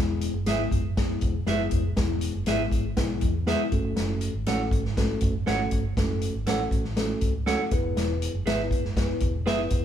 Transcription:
Already playing: fingered electric bass E1, tine electric piano G#3 B3 E4 G#4
0.21 closed hi-hat
0.33 fingered electric bass F#1
0.46 fingered electric bass G#1, tine electric piano G#3 B3 E4 G#4, clean electric guitar G#4 B4 E5, snare, closed hi-hat
0.71 fingered electric bass F#1, kick, closed hi-hat
0.97 tine electric piano G#3 B3 E4 G#4, kick, snare, closed hi-hat
1.21 fingered electric bass E1, kick, closed hi-hat
1.46 fingered electric bass F#1, tine electric piano G#3 B3 E4 G4, clean electric guitar G#4 B4 E5, snare, closed hi-hat
1.53 tine electric piano G#4
1.71 fingered electric bass F1, kick, closed hi-hat
1.97 fingered electric bass E1, tine electric piano G#3 B3 E4 G#4, kick, snare, closed hi-hat
2.21 closed hi-hat
2.35 fingered electric bass F#1
2.46 fingered electric bass G#1, tine electric piano G#3 B3 E4 G#4, clean electric guitar G#4 B4 E5, snare, closed hi-hat
2.71 fingered electric bass G#1, kick, closed hi-hat
2.97 fingered electric bass B1, tine electric piano G#3 B3 E4 G#4, kick, snare, closed hi-hat
3.21 fingered electric bass E2, kick, closed hi-hat
3.46 tine electric piano G#3 B3 E4 G#4, clean electric guitar G#4 B4 E5, snare, closed hi-hat
3.72 fingered electric bass F#1, tine electric piano A3 C#4 F#4 A4, kick, closed hi-hat
3.84 fingered electric bass G1
3.96 fingered electric bass F#1, snare, closed hi-hat
4.21 closed hi-hat
4.34 fingered electric bass G#1
4.46 fingered electric bass A1, tine electric piano A3 C#4 F#4 A4, clean electric guitar A4 C#5 F#5, snare, closed hi-hat
4.71 fingered electric bass G#1, kick, closed hi-hat
4.85 snare
4.97 tine electric piano A3 C#4 F#4 A4, kick, snare, closed hi-hat
5.21 fingered electric bass F#1, kick, closed hi-hat
5.46 fingered electric bass G#1, tine electric piano A3 C#4 F#4 A4, clean electric guitar A4 C#5 F#5, snare, closed hi-hat
5.71 fingered electric bass G1, kick, closed hi-hat
5.97 fingered electric bass F#1, tine electric piano A3 C#4 F#4 A4, kick, snare, closed hi-hat
6.21 closed hi-hat
6.34 fingered electric bass G#1
6.46 fingered electric bass A1, tine electric piano A3 C#4 F#4 A4, clean electric guitar A4 C#5 F#5, snare, closed hi-hat
6.71 fingered electric bass A1, kick, closed hi-hat
6.84 snare
6.97 tine electric piano A3 C#4 F#4 A4, snare, closed hi-hat
7.21 fingered electric bass C#2, kick, closed hi-hat
7.46 tine electric piano A3 C#4 F#4 A4, clean electric guitar A4 C#5 F#5, snare, closed hi-hat
7.71 fingered electric bass E1, tine electric piano B3 E4 G#4 B4, kick, closed hi-hat
7.83 fingered electric bass F1
7.95 fingered electric bass E1, snare, closed hi-hat
8.22 closed hi-hat
8.34 fingered electric bass F#1
8.46 fingered electric bass G#1, tine electric piano B3 E4 G#4 B4, clean electric guitar G#4 B4 E5, snare, closed hi-hat
8.71 fingered electric bass F#1, kick, closed hi-hat
8.85 snare
8.97 tine electric piano B3 E4 G#4 B4, kick, snare, closed hi-hat
9.20 fingered electric bass E1, kick, closed hi-hat
9.46 fingered electric bass F#1, tine electric piano B3 E4 G#4 B4, clean electric guitar G#4 B4 E5, snare, closed hi-hat
9.70 fingered electric bass F1, kick, closed hi-hat

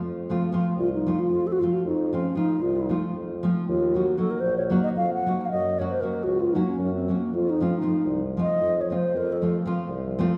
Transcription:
0.03 tuba F2
0.30 nylon-string guitar F3 A3 C4 F4
0.52 nylon-string guitar F3 A3 C4 F4
0.76 tuba C2, alto flute F4
0.93 alto flute D#4
1.06 nylon-string guitar F3 A3 C4 F4
1.19 alto flute F4
1.30 tuba F2
1.47 alto flute A4
1.52 alto flute F#4
1.60 nylon-string guitar F3 A3 C4 F4, alto flute F4
1.73 alto flute F#4
1.85 tuba F2, alto flute D#4
2.13 nylon-string guitar F3 A3 C4 F4, alto flute C#4
2.35 nylon-string guitar F3 A3 C4 F4, alto flute D#4
2.59 tuba C2, alto flute F4
2.75 alto flute D#4
2.89 nylon-string guitar F3 A3 C4 F4
3.13 tuba F2
3.43 nylon-string guitar F3 A3 C4 F4
3.68 tuba D#2, alto flute F4
3.94 nylon-string guitar F#3 A#3 D#4 F#4, alto flute F#4
4.17 nylon-string guitar F#3 A#3 D#4 F#4, alto flute A4
4.30 alto flute A#4
4.40 tuba A#1, alto flute C5
4.57 alto flute C#5
4.70 nylon-string guitar F#3 A#3 D#4 F#4
4.83 alto flute D#5
4.96 tuba F2, alto flute F5
5.14 alto flute F#5
5.26 nylon-string guitar F#3 A#3 D#4 F#4
5.41 alto flute F#5
5.45 alto flute F5
5.50 tuba F#2, alto flute D#5
5.79 nylon-string guitar F#3 A#3 C#4 F#4, alto flute C#5
5.89 alto flute C5
6.00 nylon-string guitar F#3 A#3 C#4 F#4, alto flute A#4
6.23 tuba C#2, alto flute F#4
6.40 alto flute F4
6.53 nylon-string guitar F#3 A#3 C#4 F#4, alto flute D#4
6.67 alto flute C#4
6.78 tuba F#2
6.95 alto flute C4
7.08 nylon-string guitar F#3 A#3 C#4 F#4
7.18 alto flute A#3 C4
7.33 tuba F2, alto flute F4
7.50 alto flute D#4
7.61 nylon-string guitar F3 A3 C4 F4, alto flute C4 C#4
7.68 alto flute C#4
7.75 alto flute D#4
7.81 nylon-string guitar F3 A3 C4 F4
8.06 tuba C2
8.37 nylon-string guitar F3 A3 C4 F4, alto flute D#5
8.60 tuba F2
8.81 alto flute C#5
8.90 nylon-string guitar F3 A3 C4 F4, alto flute C5
9.14 tuba F2, alto flute A#4
9.32 alto flute A4
9.42 nylon-string guitar F3 A3 C4 F4
9.66 nylon-string guitar F3 A3 C4 F4
9.89 tuba C2
10.19 nylon-string guitar F3 A3 C4 F4

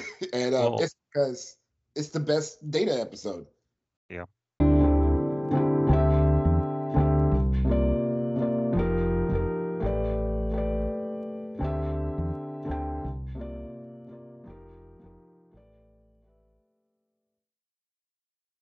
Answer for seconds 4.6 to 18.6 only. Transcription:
Already playing: fingered electric bass D2, felt piano D3 C4 E4 G4, analog synth pad D3 G3 C4 E4, nylon-string guitar D4
4.79 felt piano D3 C4 E4
4.84 felt piano G4
5.51 felt piano D3 C4 E4
5.57 felt piano G4
5.87 fingered electric bass D2, felt piano D3 C4
5.91 felt piano G4 E5
6.45 fingered electric bass E2
6.94 fingered electric bass D2, felt piano D3 C4
6.98 felt piano G4 E5
7.32 fingered electric bass C2
7.65 felt piano C3 A#3
7.69 felt piano F4 D5
8.36 felt piano C3 A#3
8.40 felt piano F4 D5
8.73 fingered electric bass F1, felt piano F3 D#4
8.77 felt piano G4 A#4
9.29 fingered electric bass F1, felt piano F3 D#4
9.33 felt piano G4 A#4
9.80 fingered electric bass A1, felt piano A3 G4
9.84 felt piano B4 D5
10.51 felt piano A3 G4
10.56 felt piano B4 D5
11.59 fingered electric bass D2, felt piano D3 C4 G4
11.64 felt piano E5
12.18 fingered electric bass E2
12.65 felt piano D3 C4
12.69 fingered electric bass D2, felt piano G4 G5
13.04 fingered electric bass C2
13.35 felt piano C3 A#3
13.39 felt piano F4 D5
14.07 felt piano C3 A#3
14.11 felt piano F4 D5
14.44 fingered electric bass F1, felt piano F3 D#4 G4
14.49 felt piano A#4
15.00 fingered electric bass F1, felt piano F3 D#4
15.04 felt piano G4 A#4
15.51 fingered electric bass A1, felt piano A3 G4 B4
15.57 felt piano D5
16.22 felt piano A3 G4
16.26 felt piano B4 E5

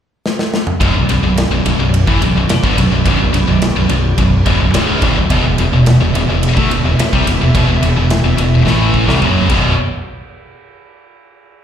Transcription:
0.26 snare
0.39 snare
0.54 snare
0.67 mid tom
0.80 fingered electric bass B0, distorted electric guitar B1 F#2, string section B3 F#4 B4 D5, kick, ride
0.95 fingered electric bass B0, distorted electric guitar B1 F#2
1.09 fingered electric bass B0, distorted electric guitar B1 F#2, ride
1.23 fingered electric bass B0, distorted electric guitar B1 F#2
1.37 snare, ride
1.50 fingered electric bass B0, distorted electric guitar B1 F#2
1.64 fingered electric bass B0, distorted electric guitar B1 F#2, ride
1.79 fingered electric bass B0, distorted electric guitar B1 F#2
1.94 ride
2.07 fingered electric bass A1, distorted electric guitar A2 E3, kick
2.21 fingered electric bass B0, distorted electric guitar B1 F#2, ride
2.35 fingered electric bass B0, distorted electric guitar B1 F#2
2.49 muted distorted electric guitar stroke, snare, ride
2.63 fingered electric bass G1, distorted electric guitar G2 D3, kick
2.77 fingered electric bass B0, distorted electric guitar B1 F#2, ride
2.91 fingered electric bass B0, distorted electric guitar B1 F#2
3.05 fingered electric bass B0, distorted electric guitar B1 F#2, kick, ride
3.20 fingered electric bass B0, distorted electric guitar B1 F#2
3.33 fingered electric bass B0, distorted electric guitar B1 F#2, ride
3.47 fingered electric bass B0, distorted electric guitar B1 F#2
3.62 snare, ride
3.76 fingered electric bass B0, distorted electric guitar B1 F#2
3.89 fingered electric bass B0, distorted electric guitar B1 F#2, ride
4.18 fingered electric bass B0, distorted electric guitar B1 F#2, kick, ride
4.46 fingered electric bass D1, distorted electric guitar D2 A2, kick, ride
4.60 fingered electric bass B0, distorted electric guitar B1 F#2
4.74 fingered electric bass C#1, distorted electric guitar C#2 G#2 C#3, snare, ride
5.02 fingered electric bass D1, distorted electric guitar D2 A2, kick, ride
5.16 fingered electric bass B0, distorted electric guitar B1 F#2
5.30 fingered electric bass E1, distorted electric guitar E2 B2, string section E3 F#4 E5, kick, ride
5.44 fingered electric bass E1, distorted electric guitar E2 B2
5.58 fingered electric bass E1, distorted electric guitar E2 B2, ride
5.73 fingered electric bass E1, distorted electric guitar E2 B2
5.86 snare, ride
6.01 fingered electric bass E1, distorted electric guitar E2 B2
6.15 fingered electric bass E1, distorted electric guitar E2 B2, ride
6.29 fingered electric bass E1, distorted electric guitar E2 B2
6.43 ride
6.57 fingered electric bass D2, distorted electric guitar D3 A3, kick
6.71 fingered electric bass E1, distorted electric guitar E2 B2, ride
6.84 fingered electric bass E1, distorted electric guitar E2 B2
6.99 muted fingered electric bass stroke, muted distorted electric guitar stroke, snare, ride
7.13 fingered electric bass C2, distorted electric guitar C3 G3, kick
7.26 fingered electric bass E1, distorted electric guitar E2 B2, ride
7.41 fingered electric bass E1, distorted electric guitar E2 B2
7.55 fingered electric bass E1, distorted electric guitar E2 B2, kick, ride
7.68 fingered electric bass E1, distorted electric guitar E2 B2
7.82 fingered electric bass E1, distorted electric guitar E2 B2, ride
7.96 fingered electric bass E1, distorted electric guitar E2 B2
8.10 snare, ride
8.24 fingered electric bass E1, distorted electric guitar E2 B2
8.37 fingered electric bass E1, distorted electric guitar E2 B2, ride
8.65 fingered electric bass A1, distorted electric guitar A2 E3 A3, snare
8.94 kick
9.07 fingered electric bass C2, distorted electric guitar C3 G3, snare
9.21 fingered electric bass F#1, distorted electric guitar F#2 C#3 F#3, mid tom
9.49 fingered electric bass B0, distorted electric guitar B1 F#2 B2, string section B3 F#4 B4 D5, kick, crash

